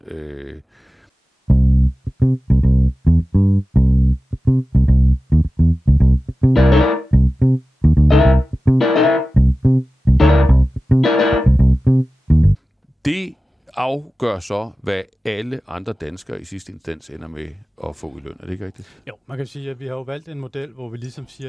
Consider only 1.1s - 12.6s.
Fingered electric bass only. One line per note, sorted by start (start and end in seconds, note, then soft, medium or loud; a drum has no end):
1.50 1.85 C2 loud
2.07 muted fingered electric bass stroke soft
2.22 2.32 C3 medium
2.50 2.61 C2 medium
2.63 2.86 C2 medium
3.07 3.17 E2 medium
3.19 muted fingered electric bass stroke soft
3.34 3.57 G2 medium
3.76 4.11 C2 loud
4.33 muted fingered electric bass stroke soft
4.47 4.58 C3 medium
4.75 4.86 C2 medium
4.88 5.11 C2 medium
5.32 5.42 D#2 medium
5.45 muted fingered electric bass stroke soft
5.59 5.70 E2 medium
5.88 5.98 C#2 medium
6.00 6.12 C2 loud
6.29 muted fingered electric bass stroke soft
6.43 6.54 C3 loud
6.57 6.79 C2 medium
7.13 7.25 C2 loud
7.42 7.53 C3 medium
7.84 7.94 D#2 medium
7.97 8.09 D2 medium
8.12 8.22 C#2 medium
8.25 8.37 C2 loud
8.53 muted fingered electric bass stroke soft
8.67 8.78 C3 loud
9.36 9.48 C2 loud
9.65 9.77 C3 medium
10.07 10.18 C2 medium
10.21 10.35 D2 medium
10.35 10.46 C#2 medium
10.49 10.61 C2 loud
10.76 muted fingered electric bass stroke soft
10.91 11.02 C3 loud
11.32 muted fingered electric bass stroke soft
11.46 11.57 C2 medium
11.59 11.71 C2 loud
11.87 11.99 C3 loud
12.30 12.41 D#2 medium
12.43 12.55 G1 medium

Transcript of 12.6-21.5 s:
det afgør så, hvad alle andre danskere i sidste instans ender med at få i løn. Er det ikke rigtigt? Jo, man kan sige, at vi har jo valgt en model, hvor vi ligesom siger,